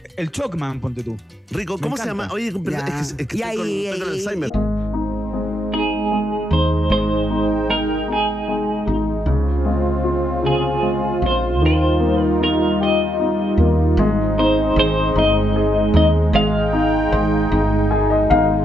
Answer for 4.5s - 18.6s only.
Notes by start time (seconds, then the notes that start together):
4.54 G#1 G#3 C4 D#4
4.93 D#4
5.33 G#3
5.73 D#4 G#4
6.12 G#3
6.51 D#2 D#4 C5
6.90 G#1 G#3 C5 G5
7.30 D#4
7.69 G#3 A#4
8.08 D#4
8.13 G#4
8.48 G#3
8.87 G#1 D#4
9.26 C#2 C#3 C4 F4
9.65 G#3
10.04 F4
10.43 C#3 G#4
10.82 G#3
11.22 A#1 F4
11.26 C5
11.61 D#2 D#3 G3 D#4
11.66 C5
12.00 A#3
12.24 A#4
12.40 D#4 A#4
12.81 G4 D#5
13.20 D#4
13.58 D#2 A#3
13.97 G#1 G#3 C4 D#4
14.38 D#4 C5
14.76 G#1 G#4 C5
15.15 G1 D#4 D#5
15.56 G#4
15.94 D#2 D#4 D#5
16.33 G#1 G#3 D#4 F5 G5
16.73 D#4
17.12 G#1 C5
17.51 G1 D#4
17.91 G#4 G#5
18.10 D#5
18.30 G#1 D#4 F5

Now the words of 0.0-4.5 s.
el Chocman, ponte tú. Rico, ¿cómo se llama? Oye, es que, es que Ya, estoy con, y, estoy con y- Alzheimer.